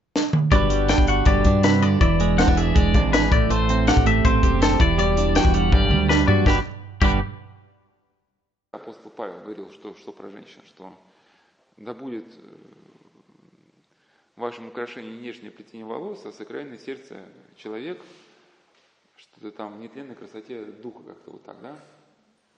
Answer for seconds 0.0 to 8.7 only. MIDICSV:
0, 0, Header, 1, 5, 480
1, 0, Start_track
1, 0, Key_signature, 1, "major"
1, 0, Tempo, 370599
1, 670, Time_signature, 4, 2, 24, 8
1, 11307, End_track
2, 0, Start_track
2, 0, Title_t, "Clean electric guitar"
2, 0, Program_c, 0, 27
2, 671, Note_on_c, 0, 74, 77
2, 1153, Note_off_c, 0, 74, 0
2, 1158, Note_on_c, 0, 79, 70
2, 1396, Note_off_c, 0, 79, 0
2, 1403, Note_on_c, 0, 78, 62
2, 1640, Note_off_c, 0, 78, 0
2, 1642, Note_on_c, 0, 74, 79
2, 2119, Note_off_c, 0, 74, 0
2, 2124, Note_on_c, 0, 71, 69
2, 2364, Note_off_c, 0, 71, 0
2, 2364, Note_on_c, 0, 74, 67
2, 2587, Note_off_c, 0, 74, 0
2, 2602, Note_on_c, 0, 74, 72
2, 3084, Note_off_c, 0, 74, 0
2, 3087, Note_on_c, 0, 78, 73
2, 3332, Note_off_c, 0, 78, 0
2, 3332, Note_on_c, 0, 76, 62
2, 3580, Note_off_c, 0, 76, 0
2, 3580, Note_on_c, 0, 74, 82
2, 4051, Note_off_c, 0, 74, 0
2, 4056, Note_on_c, 0, 71, 62
2, 4294, Note_off_c, 0, 71, 0
2, 4303, Note_on_c, 0, 74, 68
2, 4539, Note_off_c, 0, 74, 0
2, 4539, Note_on_c, 0, 72, 78
2, 5016, Note_off_c, 0, 72, 0
2, 5025, Note_on_c, 0, 78, 72
2, 5259, Note_off_c, 0, 78, 0
2, 5269, Note_on_c, 0, 76, 64
2, 5501, Note_off_c, 0, 76, 0
2, 5504, Note_on_c, 0, 72, 78
2, 5979, Note_off_c, 0, 72, 0
2, 5990, Note_on_c, 0, 69, 64
2, 6221, Note_off_c, 0, 69, 0
2, 6227, Note_on_c, 0, 74, 67
2, 6452, Note_off_c, 0, 74, 0
2, 6467, Note_on_c, 0, 74, 77
2, 6936, Note_off_c, 0, 74, 0
2, 6941, Note_on_c, 0, 79, 76
2, 7173, Note_off_c, 0, 79, 0
2, 7173, Note_on_c, 0, 78, 57
2, 7415, Note_off_c, 0, 78, 0
2, 7415, Note_on_c, 0, 74, 85
2, 7887, Note_off_c, 0, 74, 0
2, 7892, Note_on_c, 0, 71, 63
2, 8123, Note_off_c, 0, 71, 0
2, 8128, Note_on_c, 0, 74, 67
2, 8367, Note_off_c, 0, 74, 0
2, 8376, Note_on_c, 0, 67, 68
2, 8505, Note_off_c, 0, 67, 0
2, 9088, Note_on_c, 0, 67, 71
2, 9307, Note_off_c, 0, 67, 0
2, 11307, End_track
3, 0, Start_track
3, 0, Title_t, "Clean electric guitar"
3, 0, Program_c, 1, 27
3, 674, Note_on_c, 1, 43, 59
3, 681, Note_on_c, 1, 55, 56
3, 691, Note_on_c, 1, 62, 52
3, 702, Note_on_c, 1, 66, 56
3, 716, Note_on_c, 1, 71, 58
3, 886, Note_off_c, 1, 55, 0
3, 902, Note_on_c, 1, 55, 56
3, 1160, Note_off_c, 1, 62, 0
3, 1165, Note_on_c, 1, 62, 54
3, 1398, Note_off_c, 1, 66, 0
3, 1413, Note_on_c, 1, 66, 48
3, 1630, Note_off_c, 1, 55, 0
3, 1648, Note_on_c, 1, 55, 57
3, 1883, Note_off_c, 1, 62, 0
3, 1898, Note_on_c, 1, 62, 50
3, 2120, Note_off_c, 1, 43, 0
3, 2136, Note_on_c, 1, 48, 53
3, 2363, Note_on_c, 1, 50, 52
3, 2368, Note_off_c, 1, 48, 0
3, 2582, Note_off_c, 1, 66, 0
3, 2583, Note_off_c, 1, 62, 0
3, 2595, Note_off_c, 1, 71, 0
3, 2601, Note_off_c, 1, 50, 0
3, 2606, Note_on_c, 1, 52, 67
3, 2607, Note_off_c, 1, 55, 0
3, 2856, Note_on_c, 1, 56, 58
3, 3101, Note_on_c, 1, 60, 57
3, 3214, Note_off_c, 1, 60, 0
3, 3214, Note_on_c, 1, 62, 47
3, 3332, Note_on_c, 1, 68, 50
3, 3549, Note_off_c, 1, 56, 0
3, 3565, Note_on_c, 1, 56, 59
3, 3809, Note_off_c, 1, 62, 0
3, 3825, Note_on_c, 1, 62, 45
3, 4049, Note_off_c, 1, 68, 0
3, 4065, Note_on_c, 1, 68, 50
3, 4260, Note_off_c, 1, 56, 0
3, 4269, Note_off_c, 1, 62, 0
3, 4269, Note_off_c, 1, 68, 0
3, 4293, Note_on_c, 1, 45, 66
3, 4545, Note_on_c, 1, 57, 62
3, 4791, Note_on_c, 1, 60, 49
3, 5024, Note_on_c, 1, 67, 51
3, 5250, Note_off_c, 1, 57, 0
3, 5266, Note_on_c, 1, 57, 56
3, 5494, Note_off_c, 1, 60, 0
3, 5510, Note_on_c, 1, 60, 56
3, 5741, Note_off_c, 1, 67, 0
3, 5746, Note_on_c, 1, 67, 50
3, 5983, Note_on_c, 1, 72, 53
3, 6187, Note_off_c, 1, 45, 0
3, 6189, Note_off_c, 1, 72, 0
3, 6191, Note_off_c, 1, 57, 0
3, 6208, Note_off_c, 1, 52, 0
3, 6213, Note_on_c, 1, 52, 63
3, 6222, Note_off_c, 1, 60, 0
3, 6452, Note_on_c, 1, 55, 60
3, 6713, Note_on_c, 1, 62, 54
3, 6940, Note_off_c, 1, 67, 0
3, 6946, Note_on_c, 1, 66, 53
3, 7163, Note_off_c, 1, 55, 0
3, 7178, Note_on_c, 1, 55, 55
3, 7382, Note_off_c, 1, 52, 0
3, 7389, Note_off_c, 1, 66, 0
3, 7392, Note_off_c, 1, 62, 0
3, 7413, Note_on_c, 1, 43, 67
3, 7640, Note_off_c, 1, 55, 0
3, 7655, Note_on_c, 1, 55, 56
3, 7904, Note_on_c, 1, 62, 51
3, 8148, Note_on_c, 1, 66, 51
3, 8345, Note_off_c, 1, 62, 0
3, 8348, Note_off_c, 1, 66, 0
3, 8355, Note_off_c, 1, 43, 0
3, 8370, Note_on_c, 1, 43, 54
3, 8374, Note_off_c, 1, 55, 0
3, 8387, Note_on_c, 1, 55, 55
3, 8396, Note_on_c, 1, 62, 51
3, 8406, Note_on_c, 1, 66, 52
3, 8417, Note_on_c, 1, 71, 52
3, 8512, Note_off_c, 1, 43, 0
3, 8521, Note_off_c, 1, 55, 0
3, 8523, Note_off_c, 1, 62, 0
3, 8530, Note_off_c, 1, 66, 0
3, 8535, Note_off_c, 1, 71, 0
3, 9092, Note_on_c, 1, 43, 57
3, 9106, Note_on_c, 1, 55, 57
3, 9117, Note_on_c, 1, 62, 54
3, 9123, Note_on_c, 1, 66, 50
3, 9134, Note_on_c, 1, 71, 51
3, 9302, Note_off_c, 1, 43, 0
3, 9308, Note_off_c, 1, 55, 0
3, 9314, Note_off_c, 1, 62, 0
3, 9317, Note_off_c, 1, 66, 0
3, 9323, Note_off_c, 1, 71, 0
3, 11307, End_track
4, 0, Start_track
4, 0, Title_t, "Fingered electric bass"
4, 0, Program_c, 2, 33
4, 674, Note_on_c, 2, 31, 89
4, 1212, Note_off_c, 2, 31, 0
4, 1273, Note_on_c, 2, 31, 70
4, 1598, Note_off_c, 2, 31, 0
4, 1629, Note_on_c, 2, 31, 73
4, 1848, Note_off_c, 2, 31, 0
4, 1884, Note_on_c, 2, 43, 88
4, 2529, Note_off_c, 2, 43, 0
4, 2603, Note_on_c, 2, 28, 81
4, 3142, Note_off_c, 2, 28, 0
4, 3207, Note_on_c, 2, 28, 80
4, 3530, Note_off_c, 2, 28, 0
4, 3575, Note_on_c, 2, 28, 76
4, 3812, Note_off_c, 2, 28, 0
4, 3812, Note_on_c, 2, 32, 73
4, 4242, Note_off_c, 2, 32, 0
4, 4299, Note_on_c, 2, 33, 73
4, 4510, Note_off_c, 2, 33, 0
4, 4531, Note_on_c, 2, 33, 92
4, 5070, Note_off_c, 2, 33, 0
4, 5138, Note_on_c, 2, 33, 72
4, 5459, Note_off_c, 2, 33, 0
4, 5500, Note_on_c, 2, 33, 74
4, 5712, Note_off_c, 2, 33, 0
4, 5741, Note_on_c, 2, 30, 88
4, 6167, Note_off_c, 2, 30, 0
4, 6221, Note_on_c, 2, 28, 80
4, 6969, Note_off_c, 2, 28, 0
4, 7058, Note_on_c, 2, 28, 82
4, 7413, Note_off_c, 2, 28, 0
4, 7413, Note_on_c, 2, 31, 81
4, 7643, Note_on_c, 2, 38, 68
4, 7663, Note_off_c, 2, 31, 0
4, 8074, Note_off_c, 2, 38, 0
4, 8132, Note_on_c, 2, 43, 70
4, 8344, Note_off_c, 2, 43, 0
4, 8368, Note_on_c, 2, 31, 81
4, 8501, Note_off_c, 2, 31, 0
4, 9086, Note_on_c, 2, 31, 78
4, 9306, Note_off_c, 2, 31, 0
4, 11307, End_track
5, 0, Start_track
5, 0, Title_t, "Drums"
5, 203, Note_on_c, 9, 38, 66
5, 332, Note_off_c, 9, 38, 0
5, 430, Note_on_c, 9, 47, 73
5, 560, Note_off_c, 9, 47, 0
5, 669, Note_on_c, 9, 36, 96
5, 673, Note_on_c, 9, 42, 63
5, 798, Note_off_c, 9, 36, 0
5, 802, Note_off_c, 9, 42, 0
5, 909, Note_on_c, 9, 42, 56
5, 1039, Note_off_c, 9, 42, 0
5, 1147, Note_on_c, 9, 42, 67
5, 1158, Note_on_c, 9, 38, 81
5, 1270, Note_on_c, 9, 36, 78
5, 1276, Note_off_c, 9, 42, 0
5, 1288, Note_off_c, 9, 38, 0
5, 1391, Note_on_c, 9, 42, 56
5, 1400, Note_off_c, 9, 36, 0
5, 1521, Note_off_c, 9, 42, 0
5, 1625, Note_on_c, 9, 42, 67
5, 1634, Note_on_c, 9, 36, 96
5, 1755, Note_off_c, 9, 42, 0
5, 1764, Note_off_c, 9, 36, 0
5, 1872, Note_on_c, 9, 42, 58
5, 1877, Note_on_c, 9, 36, 64
5, 2002, Note_off_c, 9, 42, 0
5, 2007, Note_off_c, 9, 36, 0
5, 2116, Note_on_c, 9, 42, 83
5, 2128, Note_on_c, 9, 38, 100
5, 2246, Note_off_c, 9, 42, 0
5, 2257, Note_off_c, 9, 38, 0
5, 2364, Note_on_c, 9, 42, 52
5, 2493, Note_off_c, 9, 42, 0
5, 2603, Note_on_c, 9, 36, 90
5, 2603, Note_on_c, 9, 42, 73
5, 2732, Note_off_c, 9, 36, 0
5, 2732, Note_off_c, 9, 42, 0
5, 2847, Note_on_c, 9, 42, 54
5, 2977, Note_off_c, 9, 42, 0
5, 3089, Note_on_c, 9, 42, 71
5, 3100, Note_on_c, 9, 38, 86
5, 3209, Note_on_c, 9, 36, 77
5, 3218, Note_off_c, 9, 42, 0
5, 3230, Note_off_c, 9, 38, 0
5, 3333, Note_on_c, 9, 42, 56
5, 3338, Note_off_c, 9, 36, 0
5, 3463, Note_off_c, 9, 42, 0
5, 3572, Note_on_c, 9, 36, 93
5, 3576, Note_on_c, 9, 42, 64
5, 3701, Note_off_c, 9, 36, 0
5, 3705, Note_off_c, 9, 42, 0
5, 3813, Note_on_c, 9, 36, 66
5, 3814, Note_on_c, 9, 42, 48
5, 3943, Note_off_c, 9, 36, 0
5, 3944, Note_off_c, 9, 42, 0
5, 4060, Note_on_c, 9, 42, 78
5, 4071, Note_on_c, 9, 38, 103
5, 4189, Note_off_c, 9, 42, 0
5, 4201, Note_off_c, 9, 38, 0
5, 4296, Note_on_c, 9, 36, 86
5, 4301, Note_on_c, 9, 42, 48
5, 4426, Note_off_c, 9, 36, 0
5, 4431, Note_off_c, 9, 42, 0
5, 4539, Note_on_c, 9, 42, 66
5, 4668, Note_off_c, 9, 42, 0
5, 4781, Note_on_c, 9, 42, 52
5, 4910, Note_off_c, 9, 42, 0
5, 5017, Note_on_c, 9, 42, 66
5, 5029, Note_on_c, 9, 38, 82
5, 5141, Note_on_c, 9, 36, 81
5, 5147, Note_off_c, 9, 42, 0
5, 5158, Note_off_c, 9, 38, 0
5, 5262, Note_on_c, 9, 42, 62
5, 5270, Note_off_c, 9, 36, 0
5, 5392, Note_off_c, 9, 42, 0
5, 5502, Note_on_c, 9, 36, 91
5, 5503, Note_on_c, 9, 42, 70
5, 5631, Note_off_c, 9, 36, 0
5, 5633, Note_off_c, 9, 42, 0
5, 5740, Note_on_c, 9, 36, 68
5, 5746, Note_on_c, 9, 42, 54
5, 5870, Note_off_c, 9, 36, 0
5, 5876, Note_off_c, 9, 42, 0
5, 5982, Note_on_c, 9, 42, 82
5, 5993, Note_on_c, 9, 38, 106
5, 6111, Note_off_c, 9, 42, 0
5, 6123, Note_off_c, 9, 38, 0
5, 6216, Note_on_c, 9, 36, 84
5, 6218, Note_on_c, 9, 42, 53
5, 6346, Note_off_c, 9, 36, 0
5, 6348, Note_off_c, 9, 42, 0
5, 6461, Note_on_c, 9, 42, 73
5, 6590, Note_off_c, 9, 42, 0
5, 6699, Note_on_c, 9, 42, 54
5, 6829, Note_off_c, 9, 42, 0
5, 6933, Note_on_c, 9, 42, 62
5, 6945, Note_on_c, 9, 38, 85
5, 7055, Note_on_c, 9, 36, 79
5, 7063, Note_off_c, 9, 42, 0
5, 7074, Note_off_c, 9, 38, 0
5, 7173, Note_on_c, 9, 42, 57
5, 7185, Note_off_c, 9, 36, 0
5, 7303, Note_off_c, 9, 42, 0
5, 7415, Note_on_c, 9, 36, 92
5, 7416, Note_on_c, 9, 48, 47
5, 7544, Note_off_c, 9, 36, 0
5, 7546, Note_off_c, 9, 48, 0
5, 7653, Note_on_c, 9, 47, 50
5, 7783, Note_off_c, 9, 47, 0
5, 7905, Note_on_c, 9, 38, 78
5, 8034, Note_off_c, 9, 38, 0
5, 8135, Note_on_c, 9, 43, 63
5, 8265, Note_off_c, 9, 43, 0
5, 8369, Note_on_c, 9, 36, 83
5, 8382, Note_on_c, 9, 38, 68
5, 8499, Note_off_c, 9, 36, 0
5, 8511, Note_off_c, 9, 38, 0
5, 9086, Note_on_c, 9, 49, 85
5, 9087, Note_on_c, 9, 36, 104
5, 9216, Note_off_c, 9, 49, 0
5, 9217, Note_off_c, 9, 36, 0
5, 11307, End_track
0, 0, End_of_file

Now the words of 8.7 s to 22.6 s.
апостол Павел говорил, что, что про женщин, что да будет э, в вашем украшении не внешнее плетение волос, а сокровенное сердце человек, что-то там нетленной красоте духа как-то вот так, да?